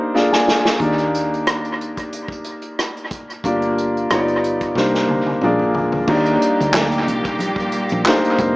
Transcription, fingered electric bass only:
0.81 D#2
3.45 G1
4.11 G1
4.76 C2
5.44 A#1
6.09 D#2
6.60 D2
7.09 C2
7.41 A#1
7.92 A#1
8.39 F1

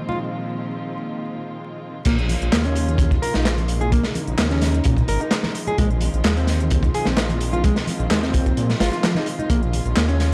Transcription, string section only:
Already playing: A#2 D#3 F3 G#3 C4 F4
2.07 C#3 F3 G#3 A#3 F4
3.93 D#4
5.78 D#3 C4 F4
9.50 C#3 A#3

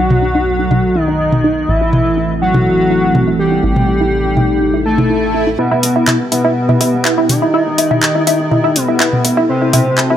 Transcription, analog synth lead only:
Already playing: F#4
0.95 D#4
1.68 E4
2.42 F#4
3.39 G4
4.85 A4
5.59 B3
6.32 B3
7.29 D#4
8.76 B3
9.49 C4

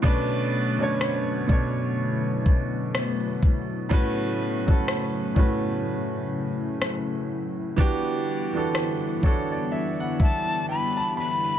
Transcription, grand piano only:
0.02 B2 A3 C#4 D4
0.06 B4
0.78 B2 A3 C#4 D4
0.83 C#5
1.47 B2 A3 C#4 D4
1.52 C#5
3.89 A2 A3 C#4 F#4
3.93 B4
4.66 A2 A3 C#4 F#4
4.70 A4
5.34 A2 A3 C#4 F#4
5.39 B4
7.76 E3 B3 D4 F#4
7.81 G4
8.53 E3 B3 D4 F#4
8.57 A4
9.21 E3 B3 D4 F#4 C#5
9.26 A4
9.51 D5
9.72 E5
10.00 F#5
10.20 E5
10.69 G5
10.97 A5
11.17 B5

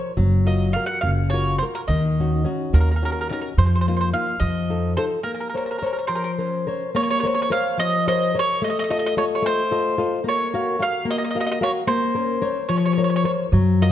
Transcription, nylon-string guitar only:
Already playing: A#4 C5 C#5
0.17 F#3
0.46 F4 F#4 A#4
0.75 F4 F#4 A#4
1.04 C#3
1.33 F4 F#4 A#4
1.62 F4 F#4 A#4
1.90 D#3
2.20 C#4 D#4 F#4
2.44 C#4 D#4 F#4
2.73 A#3
3.02 C#4 D#4 F#4
3.30 C#4 D#4 F#4
3.59 F3
3.88 A#3 D#4 F4
4.13 A#3 D#4 F4
4.41 F3
4.70 D#4 F4 A4
4.97 D#4 F4 A4
5.24 A#3
5.54 A#4 C5 C#5
5.82 A#4 C5 C#5
6.09 F3
6.38 C#4 A#4 C5
6.67 A#4 C5 C#5
6.95 A#3
7.23 A#4 C5 C#5
7.50 A#4 C5 C#5
7.78 F3
8.08 A#4 C5 C#5
8.34 A#4 C5 C#5
8.62 A3
8.90 F4 A4 D#5
9.17 F4 A4 D#5
9.42 A3
9.71 F4 A4 D#5
9.98 F4 A4 D#5
10.24 A#3
10.54 F#4 A#4 F5
10.79 F#4 A#4 F5
11.05 A#3
11.35 F#4 A#4 F5
11.61 F#4 A#4 F5
11.87 A#3
12.15 C#4 A#4 C5
12.42 A#4 C5 C#5
12.69 F3
12.98 A#4 C5 C#5
13.24 A#4 C5 C#5
13.53 F#3
13.82 F4 F#4 A#4

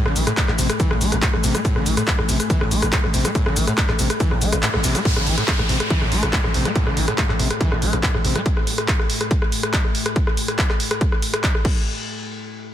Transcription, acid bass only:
0.06 D3
0.16 E3
0.27 A2
0.37 A2
0.48 A2
0.58 C3
0.80 E3
0.91 A2
1.01 A3
1.12 A2
1.22 A2
1.33 A2
1.44 C3
1.54 A3
1.65 A2
1.76 D3
1.86 E3
1.97 A2
2.07 A2
2.18 A2
2.29 C3
2.50 E3
2.61 A2
2.71 A3
2.82 A2
2.93 A2
3.04 A2
3.14 C3
3.25 A3
3.35 A2
3.46 D3
3.57 E3
3.67 A2
3.78 A2
3.89 A2
3.99 C3
4.20 E3
4.31 A2
4.41 A3
4.53 A2
4.63 A2
4.74 A2
4.84 C3
4.95 A3
5.05 A2
5.16 D3
5.27 E3
5.38 A2
5.48 A2
5.59 A2
5.69 C3
5.90 E3
6.01 A2
6.12 A3
6.23 A2
6.33 A2
6.44 A2
6.54 C3
6.65 A3
6.76 A2
6.87 D3
6.97 E3
7.08 A2
7.18 A2
7.29 A2
7.39 C3
7.61 E3
7.72 A2
7.82 A3
7.93 A2
8.03 A2
8.14 A2
8.25 C3
8.36 A3

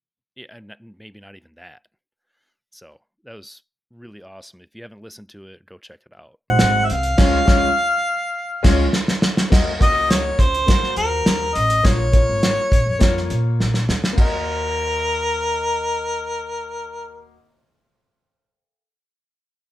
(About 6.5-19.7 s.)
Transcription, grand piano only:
Already playing: G#3 D#4 F#4 C5
7.18 G#3 C#4 F4 C#5
7.45 G#3 C#4 F4 C#5
8.63 G#3 C#4 F4
8.71 C#5
9.50 A#3 F#4 D#5
9.79 A#3 F#4 D#5
10.66 A#3 F#4 A#4
10.75 C5
11.83 A#3 F4 C#5
12.12 A#3 F4 C#5
12.99 A#3 F4 C#5
14.13 A#3 F#4
14.20 D#5

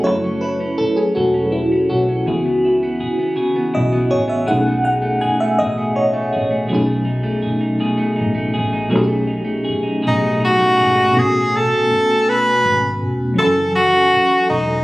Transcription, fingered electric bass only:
0.06 F#1
0.81 muted fingered electric bass stroke
1.17 E1
1.91 B1
2.28 C#2
3.03 muted fingered electric bass stroke
3.76 B1
4.13 A1
4.50 B1
5.25 muted fingered electric bass stroke
5.61 A1
6.36 A1
6.73 B1
7.47 muted fingered electric bass stroke
8.21 A1
8.58 A1
8.95 B1
9.69 muted fingered electric bass stroke
10.07 A1
10.80 G#1
11.17 A1
11.91 muted fingered electric bass stroke
12.65 G#1
13.02 E1
13.39 F#1
14.13 muted fingered electric bass stroke
14.50 E1

